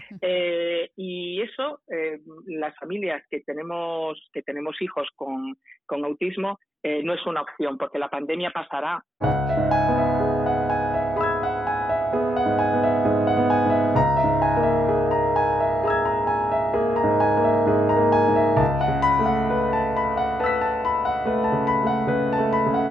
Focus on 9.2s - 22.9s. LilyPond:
<<
  \new Staff \with { instrumentName = "Grand piano" } { \time 5/4 \key e \major \tempo 4 = 65 << { r8 gis''8 r4 <b'' e''' gis'''>2. | ais''8 r4. <ais'' e''' gis'''>2. | r8 b''8 r4 <a'' e''' b'''>2. | } \\ { fis''16 e''8 e''16 gis'16 fis''16 gis''16 e''16 gis'16 fis''16 gis''16 e''16 gis'16 fis''16 gis''16 e''16 gis'16 fis''16 gis''16 e''16 | r16 e''16 gis''16 e''16 gis'16 ais''16 gis''16 e''16 gis'16 ais''16 gis''16 e''16 gis'16 ais''16 gis''16 e''16 gis'16 ais''16 gis''16 e''16 | a''16 fis''8 fis''16 b'16 a''16 b''16 fis''16 b'16 a''16 b''16 fis''16 b'16 a''16 b''16 fis''16 b'16 a''16 b''16 fis''16 | } >> }
  \new Staff \with { instrumentName = "Grand piano" } { \clef bass \time 5/4 \key e \major \tuplet 3/2 { cis,8 gis,8 b8 } r2 \tuplet 3/2 { b8 gis,8 b8 gis,8 b8 gis,8 } | \tuplet 3/2 { cis,8 gis,8 ais8 } r2 \tuplet 3/2 { ais8 gis,8 ais8 gis,8 ais8 gis,8 } | \tuplet 3/2 { cis,8 cis8 a8 } r2 \tuplet 3/2 { a8 cis8 a8 cis8 a8 cis8 } | }
>>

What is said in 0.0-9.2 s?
Eh, y eso, las familias que tenemos, que tenemos hijos con, con autismo, no es una opción, porque la pandemia pasará,